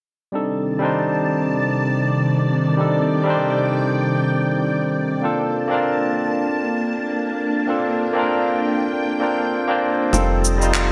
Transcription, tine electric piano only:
0.32 0.76 G3 medium
0.32 0.77 C4 medium
0.32 0.77 D4 medium
0.32 0.78 D#4 medium
0.32 0.78 A4 medium
0.79 2.74 G3 medium
0.79 2.75 C4 medium
0.79 2.76 D4 medium
0.83 2.76 D#4 medium
0.83 2.77 C5 medium
2.77 3.22 G3 medium
2.77 3.22 C4 medium
2.77 3.22 D4 medium
2.77 3.23 D#4 medium
2.77 3.23 A4 medium
3.23 5.19 G3 medium
3.23 5.20 C4 medium
3.23 5.21 D4 medium
3.28 5.21 D#4 medium
3.28 5.22 C5 medium
5.22 5.66 A#3 medium
5.22 5.67 C4 medium
5.22 5.67 D4 medium
5.22 5.67 F4 medium
5.22 5.68 A4 medium
5.68 7.63 A#3 medium
5.68 7.64 C4 medium
5.68 7.65 D4 medium
5.72 7.66 F4 medium
5.72 7.66 A#4 medium
7.67 8.11 A#3 medium
7.67 8.12 C4 medium
7.67 8.12 D4 medium
7.67 8.12 F4 medium
7.67 8.13 A4 medium
8.13 9.17 A#3 medium
8.13 9.18 C4 medium
8.13 9.19 D4 medium
8.18 9.20 F4 medium
8.18 9.20 A#4 medium
9.20 9.64 A#3 medium
9.20 9.65 C4 medium
9.20 9.65 D4 medium
9.20 9.65 F4 medium
9.20 9.66 A#4 medium
9.68 10.09 A#3 medium
9.68 10.10 C4 medium
9.68 10.10 D4 medium
9.68 10.11 F4 medium
9.68 10.11 C5 medium
10.11 10.56 G3 medium
10.11 10.56 C4 medium
10.11 10.57 D#4 medium
10.11 10.57 F4 medium
10.11 10.58 A4 medium
10.58 10.92 G3 medium
10.58 10.92 C4 medium
10.58 10.92 D#4 medium
10.63 10.92 F4 medium
10.63 10.92 C5 medium

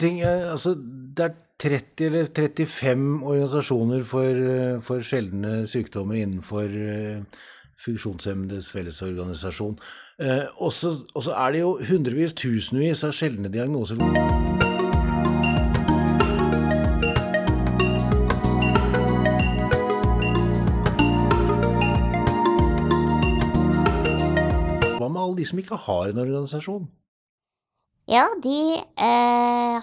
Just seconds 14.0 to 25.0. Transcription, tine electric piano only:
14.00 14.91 F#3 medium
14.00 14.92 A#3 medium
14.00 14.94 D#4 medium
14.00 15.91 F4 medium
14.91 15.84 F#3 medium
14.91 15.85 A#3 medium
14.91 15.86 D#4 medium
14.95 15.86 F5 medium
15.87 17.44 F#3 medium
15.87 17.45 A#3 medium
15.87 17.46 D#4 medium
15.91 17.46 F4 medium
17.45 18.39 G#3 medium
17.45 18.40 B3 medium
17.45 18.41 D#4 medium
17.45 18.41 F#4 loud
18.43 19.04 G#3 medium
18.43 19.04 B3 medium
18.43 19.05 D#4 medium
18.43 19.05 F#4 medium
19.05 19.99 G#3 medium
19.05 19.99 B3 medium
19.05 20.00 D#4 medium
19.09 20.01 F#4 medium
20.02 20.95 G#3 medium
20.02 20.96 A#3 medium
20.02 20.96 D4 medium
20.02 20.97 F4 medium
20.97 22.09 G#3 medium
20.97 22.09 A#3 medium
20.97 22.10 D4 medium
21.01 22.11 F4 medium
22.13 22.55 G#3 medium
22.13 22.56 A#3 medium
22.13 22.56 D4 medium
22.13 22.56 F4 medium
22.57 23.51 F#3 medium
22.57 23.51 A#3 medium
22.57 23.52 D#4 medium
22.57 23.53 F4 loud
23.54 24.15 F#3 medium
23.54 24.15 A#3 medium
23.54 24.15 D#4 medium
23.54 24.16 F4 loud
24.16 24.99 F#3 medium
24.16 24.99 A#3 medium
24.16 24.99 D#4 medium
24.16 24.99 F4 medium

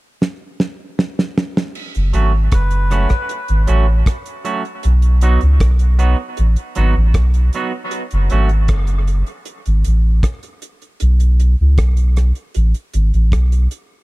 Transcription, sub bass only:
1.96 2.13 F#1 medium
2.14 2.49 G#1 medium
2.53 3.07 F#1 loud
3.49 3.66 G#1 medium
3.69 4.03 A1 medium
4.85 5.38 B1 loud
5.43 5.59 C#2 medium
5.61 6.15 B1 loud
6.39 6.56 A1 medium
6.77 6.95 G#1 medium
6.96 7.13 A1 loud
7.15 7.50 B1 medium
8.13 8.29 F#1 medium
8.32 8.71 G#1 medium
8.69 9.23 F#1 loud
9.67 9.84 G#1 medium
9.86 10.21 A1 medium
11.02 11.55 B1 loud
11.61 11.77 C#2 medium
11.78 12.32 B1 loud
12.56 12.73 A1 medium
12.94 13.12 G#1 medium
13.14 13.31 A1 medium
13.33 13.68 B1 loud

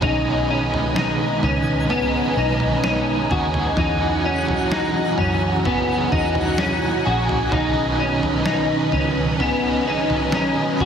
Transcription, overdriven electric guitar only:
0.01 1.88 B2 medium
0.01 1.89 D#3 medium
0.01 1.90 G#3 medium
0.01 1.91 C#4 medium
0.06 1.91 D#4 medium
0.06 1.92 G#4 medium
1.90 3.31 B2 medium
1.90 3.31 D#3 medium
1.90 3.33 G#3 medium
1.90 3.32 C#4 medium
1.90 3.30 D#4 medium
1.90 3.29 G#4 medium
3.30 3.78 G#3 soft
3.30 3.79 C#4 soft
3.30 3.78 D#4 soft
3.30 3.77 G#4 medium
3.76 5.63 E3 medium
3.76 5.65 F#3 medium
3.76 5.66 C#4 medium
3.81 5.66 F#4 loud
3.81 5.67 G#4 medium
5.64 7.06 E3 medium
5.64 7.08 F#3 medium
5.64 7.08 C#4 medium
5.64 7.06 F#4 medium
5.64 7.05 G#4 medium
7.05 7.53 C#4 soft
7.05 7.53 F#4 soft
7.05 7.53 G#4 medium
7.51 9.40 B2 medium
7.51 9.38 D#3 loud
7.51 9.40 F#3 medium
7.51 9.40 C#4 medium
7.56 9.42 D#4 medium
7.56 9.43 G#4 medium
9.39 10.85 D#3 medium
9.39 10.85 F#3 medium
9.39 10.85 C#4 medium
9.39 10.85 D#4 medium
9.44 10.85 G#4 medium

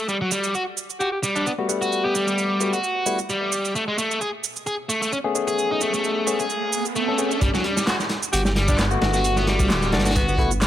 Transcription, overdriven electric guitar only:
0.09 0.17 G3 medium
0.21 0.30 F#3 medium
0.32 0.53 G3 loud
0.55 0.62 F#4 medium
1.01 1.08 F#4 medium
1.24 1.34 G3 medium
1.36 1.45 G3 medium
1.46 1.51 B3 medium
1.81 2.03 F#4 medium
2.05 2.14 B3 medium
2.15 2.26 G3 medium
2.27 2.72 G3 medium
2.73 3.18 F#4 medium
3.30 3.74 G3 medium
3.75 3.83 A3 medium
3.88 3.97 G#3 medium
3.98 4.20 A3 loud
4.21 4.29 G#4 medium
4.67 4.75 G#4 medium
4.89 5.00 A3 medium
5.02 5.11 A3 medium
5.12 5.17 C#4 medium
5.48 5.69 G#4 medium
5.71 5.80 D#4 medium
5.82 5.92 A3 medium
5.94 6.38 A3 medium
6.40 6.84 G#4 medium
6.96 7.40 A3 medium
7.42 7.49 G3 medium
7.54 7.63 F#3 loud
7.64 7.86 G3 loud
7.87 7.95 F#4 medium
8.33 8.41 F#4 medium
8.56 8.67 G3 loud
8.69 8.78 G3 medium
8.79 8.84 B3 medium
9.14 9.36 F#4 medium
9.37 9.46 B3 medium
9.47 9.58 G3 medium
9.60 10.04 G3 medium
10.05 10.50 F#4 medium
10.61 10.67 G3 medium

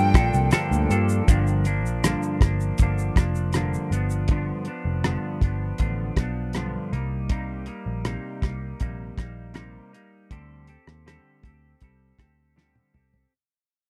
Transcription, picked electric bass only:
0.00 0.11 G2 loud
0.14 0.29 A#1 medium
0.34 0.49 C2 loud
0.53 muted picked electric bass stroke soft
0.71 0.86 D2 medium
0.90 1.20 G2 loud
1.28 1.84 G1 medium
1.84 2.14 A#1 medium
2.41 2.71 G1 medium
2.80 3.09 G1 medium
3.16 3.76 F1 medium
3.91 4.51 G1 medium
4.85 5.15 F1 medium
5.42 5.72 G1 medium
5.80 6.09 A1 medium
6.16 6.77 B1 medium
6.93 7.68 C2 medium
7.86 8.16 A#1 medium
8.42 8.72 C2 medium
8.81 9.11 A#1 medium
9.18 9.78 A#1 medium
10.31 10.76 D2 medium
10.87 11.17 D#2 medium
11.43 11.73 D2 medium
11.82 12.12 C2 medium
12.18 12.79 D2 medium
12.94 13.24 C2 medium

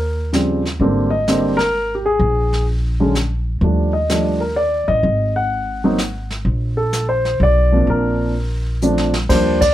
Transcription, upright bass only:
0.00 0.76 D#2 medium
0.80 2.17 G#1 medium
2.19 3.58 A#1 medium
3.61 4.84 D#2 medium
4.88 5.03 A1 medium
5.03 6.41 G#1 medium
6.45 7.36 A#1 medium
7.40 7.84 B1 medium
7.87 9.25 A#1 medium
9.29 9.73 D#2 medium

